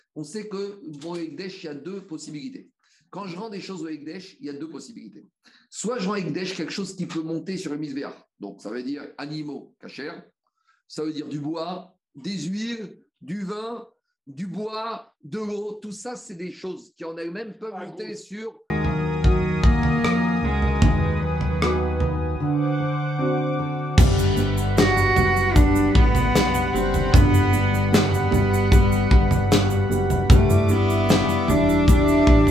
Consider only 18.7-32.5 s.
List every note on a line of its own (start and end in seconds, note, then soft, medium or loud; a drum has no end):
18.70 19.99 D#2 medium
18.70 20.78 D#3 medium
18.70 20.81 D#3 medium
18.70 18.88 G#3 medium
18.70 18.85 D#4 soft
18.70 19.21 D#4 soft
18.70 19.22 F#4 soft
18.70 19.64 F#4 medium
18.70 19.22 A#4 soft
18.70 20.79 A#4 medium
18.70 22.36 G#5 medium
18.70 22.36 D#6 medium
18.85 19.25 F#3 medium
18.85 20.03 D#4 medium
18.85 floor tom medium
19.24 19.67 F#3 medium
19.24 20.01 D#4 soft
19.24 20.01 F#4 soft
19.24 20.01 A#4 soft
19.24 kick medium
19.64 20.46 A#3 medium
19.64 20.43 F#4 medium
19.64 kick medium
19.83 floor tom medium
20.03 20.40 F2 medium
20.03 20.90 D#4 medium
20.03 cross-stick loud
20.43 20.84 C#2 medium
20.43 21.24 G#3 medium
20.43 21.61 F#4 medium
20.62 floor tom soft
20.82 22.36 D#2 loud
20.82 22.36 D#3 medium
20.82 22.40 D#3 medium
20.82 22.38 B4 medium
20.82 kick medium
20.82 floor tom loud
21.22 22.01 F#3 medium
21.22 22.00 D#4 medium
21.41 floor tom medium
21.61 22.38 B3 soft
21.61 22.38 D#4 soft
21.61 22.79 F#4 medium
21.61 22.38 F#4 medium
21.61 cross-stick medium
22.00 22.48 D#4 medium
22.00 floor tom medium
22.40 23.94 D3 medium
22.40 25.90 D3 medium
22.40 23.97 C5 medium
22.40 23.96 F#5 medium
22.40 23.97 D6 medium
22.80 23.58 A4 medium
23.18 23.95 C4 soft
23.18 23.96 D4 soft
23.18 24.18 F#4 medium
23.18 23.96 F#4 soft
23.59 24.06 A4 medium
23.98 25.12 G1 loud
23.98 24.36 G3 medium
23.98 25.56 G3 medium
23.98 32.50 G3 medium
23.98 30.26 F#5 medium
23.98 30.26 B5 medium
23.98 kick loud
23.98 floor tom loud
23.98 crash loud
23.98 shaker medium
24.18 24.57 D4 medium
24.18 shaker medium
24.37 24.76 G3 medium
24.37 25.16 B3 medium
24.37 shaker medium
24.57 24.96 D4 medium
24.57 shaker soft
24.77 25.15 G3 medium
24.77 26.34 F#4 medium
24.77 25.57 F#4 loud
24.77 snare loud
24.77 shaker medium
24.97 25.36 D4 medium
24.97 shaker soft
25.16 25.91 F#1 medium
25.16 25.54 G3 medium
25.16 25.95 B3 medium
25.16 floor tom medium
25.16 shaker medium
25.36 25.75 D4 medium
25.36 shaker soft
25.55 25.94 G3 medium
25.55 27.14 G3 medium
25.55 25.94 D4 loud
25.55 kick medium
25.55 shaker medium
25.76 26.15 D4 medium
25.76 shaker soft
25.95 26.32 A1 loud
25.95 26.33 G3 medium
25.95 26.74 B3 loud
25.95 27.53 B3 medium
25.95 kick loud
26.15 26.55 D4 medium
26.15 floor tom medium
26.15 shaker medium
26.34 26.71 B1 medium
26.34 26.73 G3 medium
26.34 27.92 F#4 medium
26.34 snare loud
26.34 shaker medium
26.54 26.94 D4 medium
26.54 shaker medium
26.73 27.11 F#1 medium
26.73 27.52 G3 medium
26.73 27.13 C4 medium
26.73 shaker medium
26.94 27.34 D4 medium
26.94 floor tom medium
26.94 shaker soft
27.12 28.28 G1 loud
27.12 30.25 D3 medium
27.12 28.72 G3 medium
27.12 27.91 B3 loud
27.12 kick loud
27.12 floor tom loud
27.12 shaker medium
27.34 27.73 D4 medium
27.34 shaker medium
27.53 27.91 G3 medium
27.53 28.32 B3 medium
27.53 shaker medium
27.73 28.13 D4 medium
27.73 shaker soft
27.92 28.30 G3 medium
27.92 29.86 B3 medium
27.92 29.50 F#4 medium
27.92 snare loud
27.92 shaker medium
28.13 28.52 D4 medium
28.13 shaker medium
28.31 29.07 G1 loud
28.31 28.70 G3 medium
28.31 29.11 B3 medium
28.31 floor tom medium
28.31 shaker medium
28.52 28.92 D4 medium
28.52 shaker soft
28.71 29.10 G3 medium
28.71 30.30 G3 medium
28.71 kick loud
28.71 shaker medium
28.92 29.31 D4 medium
28.92 shaker soft
29.11 29.86 G1 loud
29.11 29.50 G3 medium
29.11 29.90 B3 medium
29.11 kick medium
29.31 29.70 D4 medium
29.31 floor tom medium
29.31 shaker medium
29.51 29.88 G3 medium
29.51 30.38 F#4 medium
29.51 snare loud
29.51 shaker medium
29.70 30.10 D4 medium
29.70 shaker medium
29.90 30.27 F#1 medium
29.90 30.28 G3 medium
29.90 30.69 B3 medium
29.90 shaker soft
30.10 30.49 D4 medium
30.10 floor tom medium
30.10 shaker soft
30.30 31.24 G1 loud
30.30 31.87 G3 medium
30.30 30.68 G3 medium
30.30 30.73 A3 medium
30.30 32.50 E5 medium
30.30 32.50 D6 medium
30.30 kick loud
30.30 floor tom loud
30.30 shaker medium
30.50 30.88 E4 medium
30.50 shaker medium
30.69 31.07 G3 medium
30.69 31.51 B3 loud
30.69 31.48 D4 medium
30.69 shaker medium
30.89 31.28 E4 medium
30.89 shaker soft
31.09 31.48 G3 medium
31.09 32.50 B4 medium
31.09 snare loud
31.09 shaker medium
31.29 31.67 E4 medium
31.29 shaker soft
31.48 32.23 E1 loud
31.48 31.87 G3 medium
31.48 32.27 D4 medium
31.48 31.88 D4 medium
31.48 floor tom medium
31.48 shaker medium
31.68 32.07 E4 medium
31.68 shaker medium
31.88 32.50 G3 medium
31.88 32.27 G3 medium
31.88 32.50 D4 loud
31.88 kick medium
31.88 shaker medium
32.08 32.46 E4 medium
32.08 shaker medium
32.27 32.50 A1 medium
32.27 32.50 G3 medium
32.27 32.50 D4 medium
32.27 kick loud
32.47 32.50 E4 medium
32.47 floor tom medium